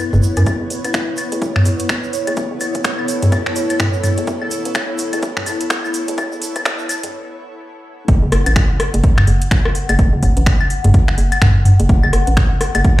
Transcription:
Already playing: B3 E4 B4 C#5
0.13 F#1, mid tom, shaker
0.23 shaker
0.37 F#2, closed hi-hat, claves, shaker
0.46 F#1 B3 C#5, kick, closed hi-hat, claves, shaker
0.61 F#1
0.70 F#1, open hi-hat, shaker
0.84 A1 E4, closed hi-hat, claves, shaker
0.94 finger snap, kick, closed hi-hat, shaker
1.17 open hi-hat, claves, shaker
1.31 F#1 A4, closed hi-hat, shaker
1.42 kick, closed hi-hat, shaker
1.56 finger snap, mid tom, claves
1.65 F#1, open hi-hat, shaker
1.79 closed hi-hat, shaker
1.89 finger snap, kick, closed hi-hat, claves, shaker
2.03 shaker
2.13 open hi-hat, shaker
2.27 F#1, closed hi-hat, claves, shaker
2.37 F#1, kick, closed hi-hat, shaker
2.51 F#1
2.60 F#1, open hi-hat, claves, shaker
2.74 A1, kick, closed hi-hat, shaker
2.84 finger snap, kick, closed hi-hat, shaker
2.99 claves
3.08 open hi-hat, shaker
3.23 F#1, closed hi-hat, mid tom, shaker
3.32 kick, closed hi-hat, claves, shaker
3.46 finger snap
3.56 F#1, open hi-hat, shaker
3.70 closed hi-hat, claves, shaker
3.79 finger snap, kick, closed hi-hat, mid tom, shaker
3.93 shaker
4.03 mid tom, open hi-hat, claves, shaker
4.17 F#1, closed hi-hat, shaker
4.27 F#1, kick, closed hi-hat, shaker
4.42 F#1, claves
4.51 open hi-hat, shaker
4.65 A1, closed hi-hat, shaker
4.75 finger snap, kick, closed hi-hat, claves, shaker
4.98 open hi-hat, shaker
5.13 F#1, closed hi-hat, claves, shaker
5.22 kick, closed hi-hat, shaker
5.37 finger snap, mid tom
5.46 F#1, open hi-hat, claves, shaker
5.61 closed hi-hat, shaker
5.70 finger snap, kick, closed hi-hat, shaker
5.84 claves, shaker
5.94 open hi-hat, shaker
6.08 F#1, closed hi-hat, shaker
6.18 kick, closed hi-hat, claves, shaker
6.32 F#1, shaker
6.42 F#1, open hi-hat, shaker
6.56 A1, kick, closed hi-hat, claves, shaker
6.65 finger snap, kick, closed hi-hat, shaker
6.79 shaker
6.89 open hi-hat, claves, shaker
7.03 F#1, closed hi-hat, mid tom, shaker
8.08 F#1 F#5, kick, closed hi-hat
8.23 F#1
8.32 F#1, cross-stick, open hi-hat
8.46 A1, closed hi-hat, claves
8.56 finger snap, kick, closed hi-hat
8.80 cross-stick, open hi-hat
8.94 F#1, closed hi-hat
9.04 kick, closed hi-hat
9.18 finger snap, mid tom, claves
9.27 F#1, open hi-hat
9.42 closed hi-hat
9.51 finger snap, kick, closed hi-hat
9.65 cross-stick
9.75 open hi-hat
9.89 F#1, closed hi-hat, claves
9.99 F#1, kick, closed hi-hat
10.13 F#1
10.23 F#1, kick, open hi-hat
10.37 A1, closed hi-hat
10.46 finger snap, kick, closed hi-hat
10.61 claves
10.70 open hi-hat
10.84 F#1, closed hi-hat, mid tom
10.94 kick, closed hi-hat
11.08 finger snap
11.18 F#1, open hi-hat
11.32 closed hi-hat, claves
11.42 finger snap, kick, closed hi-hat, mid tom
11.65 mid tom, open hi-hat
11.80 F#1, closed hi-hat
11.89 F#1, kick, closed hi-hat
12.03 F#1, claves
12.13 F#1, cross-stick, open hi-hat
12.27 A1, closed hi-hat
12.37 finger snap, kick, closed hi-hat
12.61 cross-stick, open hi-hat
12.75 F#1, closed hi-hat, claves
12.84 kick, closed hi-hat

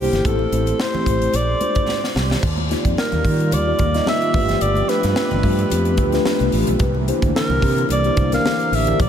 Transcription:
Already playing: A#3 D4 D#4 E4 G4
0.00 C5
0.12 G1, snare, closed hi-hat, low conga
0.25 A1 A3 C4 E4 G4 A4 C5, kick, closed hi-hat, low conga
0.39 high conga
0.52 A1 A3 C4 E4 G4 C5, closed hi-hat
0.66 closed hi-hat, high conga
0.80 C5, snare
0.94 A3 C4 E4 G4 C5, low conga
1.06 A1, kick, closed hi-hat, muted conga
1.22 closed hi-hat
1.33 A#1 D5, closed hi-hat, high conga
1.61 G#3 D4 F4 G4 C5, closed hi-hat, muted conga, high conga
1.75 kick, closed hi-hat
1.87 snare, muted conga, high conga
2.04 snare
2.15 C2, snare, muted conga
2.30 snare, low conga
2.42 D#2 D#3 G3 F4, kick, crash, muted conga
2.57 high conga
2.69 A#3 D#4 F4 G4 D5, snare, closed hi-hat, muted conga
2.85 F2, kick, closed hi-hat
2.97 A#4, snare, muted conga
3.12 D#2, closed hi-hat, low conga
3.25 D#3, kick, open hi-hat
3.40 closed hi-hat
3.51 D#2 D5, closed hi-hat, muted conga, high conga
3.66 A#3 D#4 F4 G4 D5
3.79 D#2, kick, closed hi-hat, high conga
3.94 A#3 D#4 F4 G4 D#5, snare, closed hi-hat
4.06 E5, snare, high conga
4.22 closed hi-hat
4.34 G1 F3 A3 B3 F4 G4 B4, kick, open hi-hat, muted conga
4.49 snare, closed hi-hat, low conga
4.61 G1 D5, closed hi-hat
4.75 closed hi-hat, high conga
4.89 A3 D4 F4 G4 B4, snare, closed hi-hat
5.03 G2, snare, closed hi-hat
5.16 snare
5.31 G1, closed hi-hat, low conga
5.43 G2 A3 D4 F4 G4 B4, kick, open hi-hat
5.59 closed hi-hat
5.70 F2, closed hi-hat, muted conga, high conga
5.85 closed hi-hat
5.97 D2, kick, closed hi-hat, high conga
6.12 A3 D4 F4 G4 B4, snare, closed hi-hat
6.25 snare, high conga
6.40 C2, closed hi-hat
6.52 A1, open hi-hat, muted conga
6.67 B1, closed hi-hat, low conga
6.79 C2 D3 E3 A#3, kick, closed hi-hat
6.95 high conga
7.07 A#3 D4 E4 G4 C5, closed hi-hat
7.22 D2, kick, closed hi-hat
7.36 A#4, snare
7.49 C2, low conga
7.62 C3, kick, open hi-hat, muted conga
7.78 closed hi-hat
7.89 C2 D5, closed hi-hat, muted conga, high conga
8.04 A#3 D4 E4 G4 C5, closed hi-hat
8.17 C2, kick, closed hi-hat, high conga
8.32 E3 A#3 D4 G4 A#4 F5, snare, closed hi-hat
8.45 snare, muted conga, high conga
8.60 closed hi-hat
8.72 A1 E5, open hi-hat, muted conga
8.86 A#3 D4 E4 G4 A#4, closed hi-hat, low conga
9.00 A#1 G#4 D5, kick, closed hi-hat

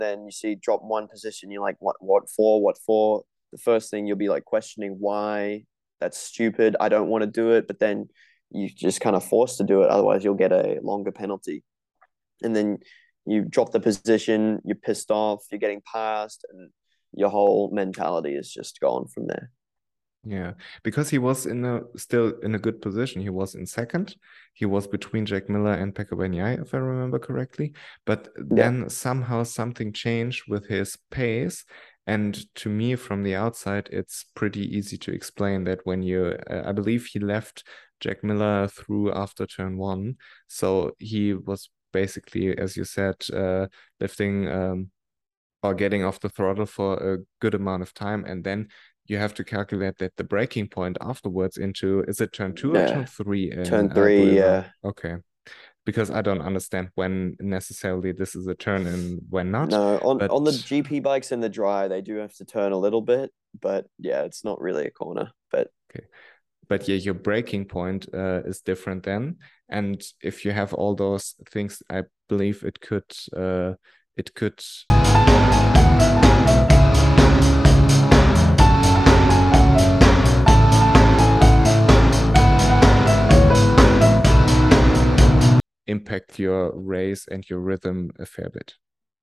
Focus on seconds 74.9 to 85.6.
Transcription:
Already playing: G#3 B3 E4 G#4 G#5
75.02 G#1, closed hi-hat
75.09 G#5
75.15 A5
75.27 G#1, kick, snare, closed hi-hat
75.50 G#1 G#5, closed hi-hat
75.74 D#2 F#5, kick, closed hi-hat
75.98 G#1 E5, closed hi-hat
76.17 A5
76.22 G#1 G#5, kick, snare, closed hi-hat
76.45 B1 E5, closed hi-hat
76.68 C#2 C#3 G#3 C#4 E5, kick, closed hi-hat
76.72 E4 G#4
76.92 C#2, closed hi-hat
77.17 C#2, kick, snare, closed hi-hat
77.40 C#2, closed hi-hat
77.65 C#2, kick, closed hi-hat
77.87 C#3, closed hi-hat
78.11 C#2, kick, snare, closed hi-hat
78.35 E2, closed hi-hat
78.58 F#1 F#3 C#4 F#4 A4 A5, kick, closed hi-hat
78.81 F#1, closed hi-hat
78.96 A5
79.06 F#1, kick, snare, closed hi-hat
79.29 F#1 G#5, closed hi-hat
79.52 C#2 F#5, kick, closed hi-hat
79.74 F#1 E5, closed hi-hat
80.01 F#1, kick, snare, closed hi-hat
80.24 B1, closed hi-hat
80.46 A1 A2 A3 C#4 E4 A4 A5, kick, closed hi-hat
80.72 A1, closed hi-hat
80.81 A5
80.95 A1, kick, snare, closed hi-hat
81.18 A1 G#5, closed hi-hat
81.40 A1 F#5, kick, closed hi-hat
81.65 A2 E5, closed hi-hat
81.88 A1, kick, snare, closed hi-hat
82.12 A1, closed hi-hat
82.34 G#1 G#2 E3 G#3 B3 E4 G#4 B4 F#5, kick, closed hi-hat
82.59 G#1, closed hi-hat
82.70 F#5
82.82 G#1, kick, snare, closed hi-hat
83.06 G#1 E5, closed hi-hat
83.29 D#2 C#5, kick, closed hi-hat
83.50 G#1 B4
83.55 closed hi-hat
83.77 G#1, kick, snare, closed hi-hat
84.01 A1 E5, closed hi-hat
84.24 B1 B2 D#3 F#3 B3 D#4 A4 B4, kick, closed hi-hat
84.47 B1, closed hi-hat
84.71 B1, kick, snare, closed hi-hat
84.95 B1, closed hi-hat
85.18 B1, kick, closed hi-hat
85.41 B2, closed hi-hat

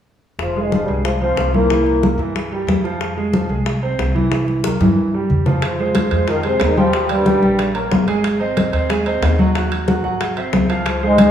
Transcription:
0.39 F1 F3 F4, high bongo, high conga
0.56 G#3 G#4, high conga
0.62 G#2 G#3
0.71 F3 F4, high bongo, high conga
0.84 G2 G3
0.88 C2 G#3 G#4, high conga
1.04 F3 F4, high bongo, high conga
1.21 F3 C4 F4 C5, high conga
1.36 C2, high bongo, low bongo, high conga
1.54 A#2 E3 A#3 E4, high conga
1.70 E3 E4, high bongo, high conga
1.86 high bongo, high conga
2.03 A#3 A#4, high bongo, high conga
2.18 G2 E3 E4, high bongo
2.36 high bongo, high conga
2.52 G3 G4, high conga
2.67 F2, high bongo, low bongo, high conga
2.84 F3 F4, high bongo, high conga
3.01 high bongo, high conga
3.17 G#3 G#4, high conga
3.33 F3 F4, high bongo, high conga
3.49 C2 G#3 G#4, high conga
3.66 high bongo, high conga
3.83 C4 C5, high conga
3.99 C2, high bongo, low bongo, high conga
4.15 E3 E4, high conga
4.31 E3 E4, high bongo, high conga
4.48 high bongo, high conga
4.64 A#3 A#4, high bongo, high conga
4.80 G2 E3 E4, high bongo, high conga
5.14 G3 G4
5.30 F2, low conga
5.46 F3 F4, low bongo, low conga
5.62 F3 F4, high bongo, high conga, high timbale
5.79 G#3 G#4 C5, high conga
5.95 high bongo, high conga, high timbale, low timbale
6.11 F2 G#3 G#4 C5, high conga, high timbale
6.27 D#3 F3 D#4 F4 F5, high bongo, high conga, high timbale
6.43 C3 G#3 C4 G#4 C5, high conga, high timbale
6.60 D#2 D#3 D#4, high bongo, low bongo, high conga, high timbale, low timbale
6.77 F3 G3 F4 G4 G5, high conga
6.93 G3 G4 G5, high bongo, high timbale
7.09 G2 G3, high bongo, high conga, high timbale
7.25 G3 G4 G5, high bongo, high conga, low timbale
7.42 A#1 G3 G4 G5, high bongo
7.59 high bongo, high conga, high timbale
7.75 A#3 A#4 C#5, high conga, high timbale
7.91 G#1, high bongo, low bongo, high conga, low timbale
8.08 G#3 G#4 G#5, high bongo, high conga, high timbale
8.24 high bongo, high conga, high timbale
8.40 C4 C5 D#5, high conga
8.57 high bongo, high conga, high timbale, low timbale
8.73 D#2 C4 C5 D#5, high conga, high timbale
8.89 G#3 G#4 G#5, high bongo, high conga, high timbale
9.06 C4 C5 D#5, high conga, high timbale
9.22 D#2, high bongo, low bongo, high conga, high timbale, low timbale
9.39 F#3 F#4 F#5, high conga
9.55 F#3 F#4 F#5, high bongo, high conga, high timbale
9.72 high bongo, high conga, high timbale
9.88 F#3 F#4 F#5, high bongo, high conga, low timbale
10.04 G#1 F#3 F#4 F#5, high bongo
10.21 high bongo, high conga, high timbale
10.37 C4 C5 E5, high conga, high timbale
10.53 C#2, high bongo, low bongo, high conga, low timbale
10.69 F3 F4 F5, high bongo, high conga, high timbale
10.86 F3 F4, high bongo, high conga, high timbale
11.02 G#2 G#3 G#4 C5, high conga
11.18 high bongo, high conga, high timbale, low timbale

